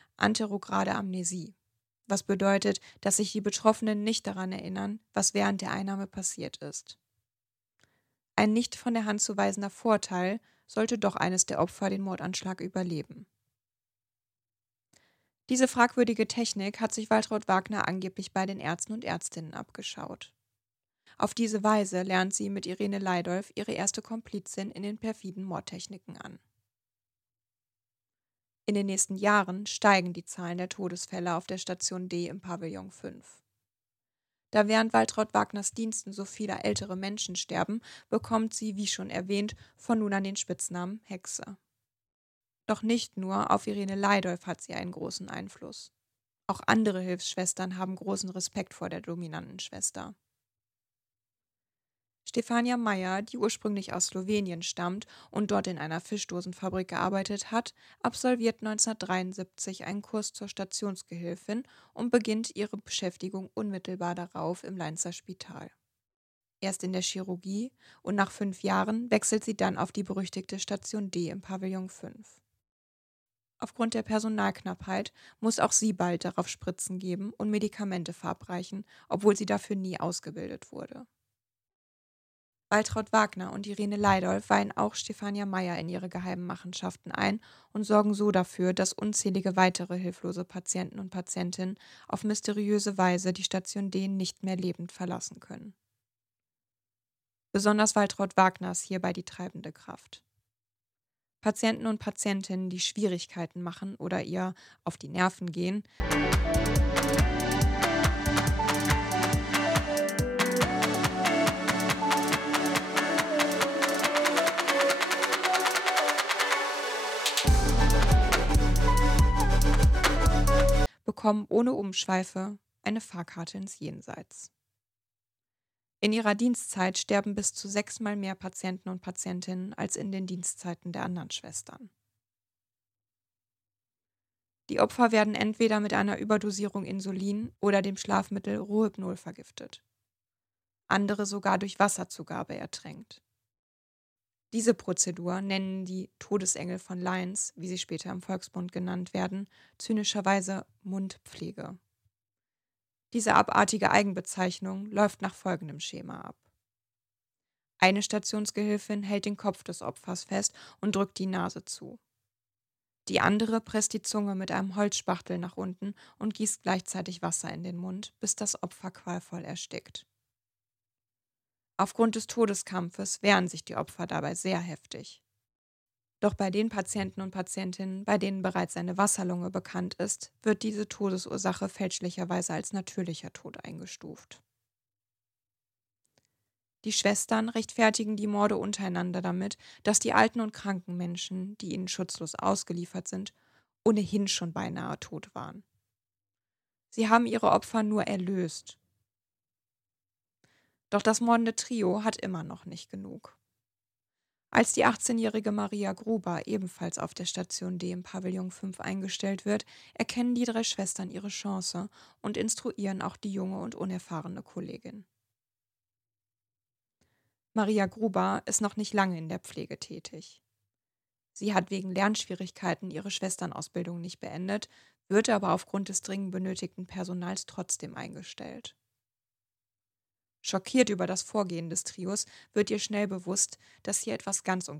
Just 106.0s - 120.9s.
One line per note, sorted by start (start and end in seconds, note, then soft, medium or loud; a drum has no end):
106.00 106.52 D1 medium
106.00 106.52 D4 medium
106.00 106.10 G4 medium
106.00 106.52 A4 medium
106.00 106.52 B4 medium
106.00 106.52 C#5 medium
106.00 106.52 G5 medium
106.00 riser medium
106.10 107.15 E3 medium
106.10 107.15 G3 medium
106.10 107.16 A3 medium
106.10 107.17 G4 medium
106.10 107.17 C#5 medium
106.10 clap medium
106.10 closed hi-hat medium
106.23 106.35 F#5 medium
106.33 kick medium
106.33 clap medium
106.33 closed hi-hat medium
106.44 106.63 E5 loud
106.54 107.17 D1 loud
106.54 107.16 D4 medium
106.54 107.16 A4 medium
106.54 107.16 B4 medium
106.54 107.16 C#5 medium
106.54 107.16 F#5 medium
106.54 closed hi-hat medium
106.66 closed hi-hat medium
106.76 107.20 C#5 loud
106.76 kick loud
106.76 closed hi-hat medium
106.97 clap medium
106.97 closed hi-hat medium
107.03 closed hi-hat medium
107.08 closed hi-hat soft
107.14 107.80 G3 medium
107.14 closed hi-hat medium
107.18 108.24 D1 medium
107.18 107.80 A3 medium
107.18 107.81 B3 medium
107.18 108.23 D4 medium
107.18 107.81 D4 medium
107.18 107.82 G4 medium
107.18 108.23 D5 medium
107.18 108.23 F#5 medium
107.18 107.53 F#5 loud
107.18 108.23 G5 medium
107.18 108.23 B5 medium
107.18 kick medium
107.18 clap medium
107.18 closed hi-hat medium
107.40 closed hi-hat medium
107.51 107.84 G5 medium
107.51 closed hi-hat medium
107.61 kick loud
107.61 closed hi-hat medium
107.81 108.87 G3 medium
107.81 108.87 A3 medium
107.81 108.88 D4 medium
107.81 108.08 E5 loud
107.81 clap medium
107.81 closed hi-hat medium
107.85 108.89 G4 loud
108.04 kick medium
108.04 clap medium
108.04 closed hi-hat medium
108.26 108.88 D1 loud
108.26 108.88 D4 medium
108.26 108.88 D5 medium
108.26 108.88 F#5 medium
108.26 108.88 G5 medium
108.26 108.88 A5 medium
108.26 108.88 B5 medium
108.26 closed hi-hat medium
108.37 clap medium
108.37 closed hi-hat medium
108.47 kick loud
108.47 closed hi-hat medium
108.59 108.78 A5 loud
108.69 clap medium
108.69 closed hi-hat soft
108.74 closed hi-hat medium
108.80 closed hi-hat soft
108.85 109.51 G3 medium
108.85 109.51 A3 medium
108.85 closed hi-hat medium
108.90 109.93 D1 loud
108.90 109.95 D4 medium
108.90 109.52 D4 medium
108.90 109.53 G4 medium
108.90 109.95 F#5 medium
108.90 109.95 G5 medium
108.90 109.95 A5 medium
108.90 109.03 A5 medium
108.90 kick medium
108.90 clap medium
108.90 closed hi-hat medium
109.12 109.25 F#5 medium
109.12 closed hi-hat medium
109.23 clap medium
109.23 closed hi-hat medium
109.33 kick loud
109.33 closed hi-hat medium
109.52 110.37 G3 medium
109.52 110.38 A3 medium
109.52 110.39 D4 medium
109.52 clap medium
109.52 closed hi-hat medium
109.56 110.39 G4 loud
109.66 109.78 E5 medium
109.76 kick loud
109.76 clap medium
109.76 closed hi-hat medium
109.87 110.06 D5 loud
109.97 closed hi-hat medium
110.09 closed hi-hat medium
110.19 110.63 B4 loud
110.19 kick loud
110.19 closed hi-hat medium
110.39 110.58 F#3 medium
110.39 110.59 A3 medium
110.39 110.59 B3 medium
110.39 110.59 D4 medium
110.39 110.60 G4 loud
110.39 clap medium
110.39 closed hi-hat soft
110.46 closed hi-hat medium
110.52 closed hi-hat soft
110.56 111.22 F#3 medium
110.56 closed hi-hat medium
110.61 111.67 D1 loud
110.61 111.23 A3 medium
110.61 111.66 D4 medium
110.61 111.24 D4 medium
110.61 111.66 A4 medium
110.61 111.24 A4 medium
110.61 111.23 C#5 medium
110.61 111.66 C#5 medium
110.61 111.66 E5 medium
110.61 110.81 F#5 loud
110.61 111.66 F#5 medium
110.61 kick medium
110.61 clap medium
110.61 closed hi-hat medium
110.83 clap medium
110.83 closed hi-hat medium
110.94 111.27 F#5 loud
110.94 closed hi-hat medium
111.04 kick loud
111.04 clap medium
111.04 closed hi-hat medium
111.24 112.30 F#3 medium
111.24 112.30 A3 medium
111.24 112.31 D4 medium
111.24 112.30 C#5 medium
111.24 111.51 E5 loud
111.24 clap medium
111.24 closed hi-hat medium
111.28 112.32 A4 loud
111.47 kick medium
111.47 clap medium
111.47 closed hi-hat medium
111.69 112.31 D1 loud
111.69 112.31 D4 medium
111.69 112.31 A4 medium
111.69 112.31 C#5 medium
111.69 112.31 E5 medium
111.69 112.31 F#5 medium
111.69 clap medium
111.69 closed hi-hat medium
111.80 closed hi-hat medium
111.90 kick loud
111.90 clap medium
111.90 closed hi-hat medium
112.01 112.20 A5 medium
112.11 clap medium
112.11 closed hi-hat soft
112.17 closed hi-hat medium
112.23 closed hi-hat soft
112.28 112.94 F#3 medium
112.28 112.94 A3 medium
112.28 closed hi-hat medium
112.33 113.38 D1 medium
112.33 113.38 D4 medium
112.33 112.95 D4 medium
112.33 112.96 A4 medium
112.33 112.95 C#5 medium
112.33 113.38 C#5 medium
112.33 112.46 A5 medium
112.33 kick medium
112.33 clap medium
112.33 closed hi-hat medium
112.54 112.68 F#5 medium
112.54 clap medium
112.54 closed hi-hat medium
112.66 closed hi-hat medium
112.76 kick loud
112.76 clap medium
112.76 closed hi-hat medium
112.95 114.01 F#3 medium
112.95 114.02 A3 medium
112.95 114.03 D4 medium
112.95 114.02 C#5 medium
112.95 clap medium
112.95 closed hi-hat medium
112.99 114.03 A4 loud
113.08 113.31 E5 medium
113.19 kick loud
113.19 clap medium
113.19 closed hi-hat medium
113.30 113.49 D5 loud
113.40 114.02 D1 loud
113.40 114.02 D4 medium
113.40 114.02 A4 medium
113.40 114.02 C#5 medium
113.40 114.02 E5 medium
113.40 114.02 F#5 medium
113.40 clap medium
113.40 closed hi-hat medium
113.52 closed hi-hat medium
113.61 113.87 C#5 loud
113.61 kick loud
113.61 clap medium
113.61 closed hi-hat medium
113.83 clap medium
113.83 closed hi-hat soft
113.89 closed hi-hat medium
113.94 closed hi-hat soft
113.99 114.65 F#3 medium
113.99 114.66 A3 medium
113.99 closed hi-hat medium
114.04 115.10 D1 medium
114.04 114.66 B3 medium
114.04 115.09 D4 medium
114.04 114.67 D4 medium
114.04 114.67 A4 medium
114.04 115.09 B4 medium
114.04 114.23 D5 loud
114.04 kick medium
114.04 clap medium
114.04 closed hi-hat medium
114.16 clap medium
114.26 clap medium
114.26 closed hi-hat medium
114.37 114.56 E5 loud
114.37 clap medium
114.37 closed hi-hat medium
114.47 kick loud
114.47 clap medium
114.47 closed hi-hat medium
114.59 clap medium
114.67 115.72 F#3 medium
114.67 115.73 A3 medium
114.67 115.73 B3 medium
114.67 115.74 D4 medium
114.67 115.74 A4 loud
114.67 114.94 C#5 loud
114.67 clap medium
114.67 closed hi-hat medium
114.80 clap medium
114.90 kick medium
114.90 clap loud
114.90 closed hi-hat medium
115.02 clap medium
115.11 115.74 D1 loud
115.11 115.73 D4 medium
115.11 115.73 B4 medium
115.11 115.73 C#5 medium
115.11 115.73 F#5 medium
115.11 115.73 A5 medium
115.11 clap loud
115.11 closed hi-hat medium
115.23 clap medium
115.23 closed hi-hat medium
115.33 kick loud
115.33 clap loud
115.33 closed hi-hat medium
115.44 115.63 F#5 loud
115.44 clap medium
115.54 clap loud
115.54 closed hi-hat soft
115.60 closed hi-hat medium
115.66 clap medium
115.66 closed hi-hat soft
115.71 116.37 F#3 medium
115.71 closed hi-hat medium
115.75 116.62 D1 loud
115.75 116.37 A3 medium
115.75 116.38 B3 medium
115.75 116.81 D4 medium
115.75 116.38 D4 medium
115.75 116.39 A4 medium
115.75 116.81 B4 medium
115.75 115.99 F#5 medium
115.75 116.81 A5 medium
115.75 kick loud
115.75 clap loud
115.75 closed hi-hat medium
115.87 clap medium
115.97 116.11 D5 medium
115.97 clap loud
115.97 closed hi-hat medium
116.09 clap medium
116.09 closed hi-hat medium
116.19 kick loud
116.19 clap loud
116.19 closed hi-hat medium
116.30 clap medium
116.38 116.60 F#3 medium
116.38 116.61 A3 medium
116.38 116.61 B3 medium
116.38 116.62 D4 medium
116.38 clap loud
116.38 closed hi-hat medium
116.42 116.62 A4 loud
116.51 116.61 C#5 medium
116.51 clap medium
116.62 swell medium
116.83 117.45 D4 medium
116.83 117.45 B4 medium
116.83 117.45 C#5 medium
116.83 117.45 F#5 medium
116.83 117.45 A5 medium
117.26 snare medium
117.37 snare medium
117.47 118.52 D1 medium
117.47 118.52 D4 medium
117.47 118.52 A4 medium
117.47 118.52 B4 medium
117.47 118.52 C#5 medium
117.47 117.66 G5 loud
117.47 118.52 G5 medium
117.47 kick loud
117.47 closed hi-hat medium
117.47 crash loud
117.47 downlifter medium
117.69 closed hi-hat medium
117.80 117.99 A5 loud
117.90 closed hi-hat medium
118.02 clap soft
118.12 118.37 F#5 loud
118.12 kick loud
118.12 closed hi-hat medium
118.33 clap loud
118.33 closed hi-hat medium
118.54 119.17 D1 loud
118.54 119.16 D4 medium
118.54 119.16 A4 medium
118.54 119.16 B4 medium
118.54 119.16 C#5 medium
118.54 119.16 F#5 medium
118.54 closed hi-hat medium
118.76 closed hi-hat medium
118.87 119.06 B5 loud
118.97 closed hi-hat medium
119.19 120.24 D1 loud
119.19 120.24 D4 medium
119.19 120.24 A4 medium
119.19 120.24 C#5 medium
119.19 120.24 G5 medium
119.19 119.42 B5 medium
119.19 kick loud
119.19 closed hi-hat medium
119.40 119.53 G5 medium
119.40 closed hi-hat medium
119.62 closed hi-hat medium
119.73 clap soft
119.83 kick loud
119.83 closed hi-hat medium
119.94 120.06 F#5 medium
120.04 clap loud
120.04 closed hi-hat medium
120.16 120.35 E5 loud
120.26 120.86 D1 loud
120.26 120.86 D4 medium
120.26 120.86 A4 medium
120.26 120.86 B4 medium
120.26 120.86 C#5 medium
120.26 120.86 F#5 medium
120.26 closed hi-hat medium
120.47 120.73 C#5 loud
120.47 closed hi-hat medium
120.59 clap soft
120.69 closed hi-hat medium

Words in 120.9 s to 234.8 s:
bekommen ohne Umschweife eine Fahrkarte ins Jenseits. In ihrer Dienstzeit sterben bis zu sechsmal mehr Patienten und Patientinnen als in den Dienstzeiten der anderen Schwestern. Die Opfer werden entweder mit einer Überdosierung Insulin oder dem Schlafmittel Rohypnol vergiftet. Andere sogar durch Wasserzugabe ertränkt. Diese Prozedur nennen die Todesengel von Lyons, wie sie später im Volksmund genannt werden, zynischerweise Mundpflege. Diese abartige Eigenbezeichnung läuft nach folgendem Schema ab. Eine Stationsgehilfin hält den Kopf des Opfers fest und drückt die Nase zu. Die andere presst die Zunge mit einem Holzspachtel nach unten und gießt gleichzeitig Wasser in den Mund, bis das Opfer qualvoll erstickt. Aufgrund des Todeskampfes wehren sich die Opfer dabei sehr heftig. Doch bei den Patienten und Patientinnen, bei denen bereits eine Wasserlunge bekannt ist, wird diese Todesursache fälschlicherweise als natürlicher Tod eingestuft. Die Schwestern rechtfertigen die Morde untereinander damit, dass die alten und kranken Menschen, die ihnen schutzlos ausgeliefert sind, ohnehin schon beinahe tot waren. Sie haben ihre Opfer nur erlöst doch das mordende Trio hat immer noch nicht genug. Als die 18-jährige Maria Gruber ebenfalls auf der Station D im Pavillon 5 eingestellt wird, erkennen die drei Schwestern ihre Chance und instruieren auch die junge und unerfahrene Kollegin. Maria Gruber ist noch nicht lange in der Pflege tätig. Sie hat wegen Lernschwierigkeiten ihre Schwesternausbildung nicht beendet, wird aber aufgrund des dringend benötigten Personals trotzdem eingestellt. Schockiert über das Vorgehen des Trios wird ihr schnell bewusst, dass hier etwas ganz und